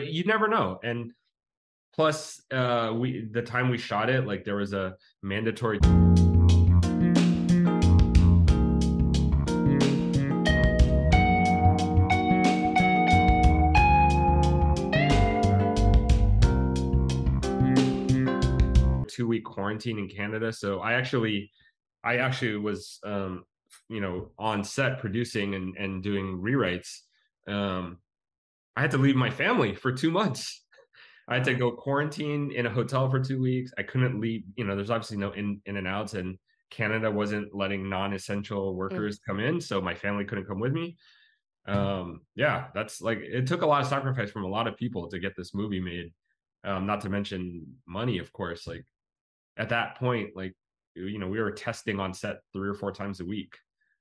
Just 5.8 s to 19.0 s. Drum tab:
HH |x-x-x-x-x-x-x-x-|x-x-x-x-x-x-x-x-|x-x-x-x-x-x-x-x-|x-x-x-x-x-x-x-x-|
SD |--------o-----o-|--------o-----o-|--------o-------|--------o-----o-|
BD |o------------oo-|o------------oo-|o------------oo-|o------------oo-|

HH |x-x-x-x-x-x-x-x-|
SD |--------o-------|
BD |o------------oo-|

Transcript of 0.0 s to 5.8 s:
you never know. And plus uh we the time we shot it like there was a mandatory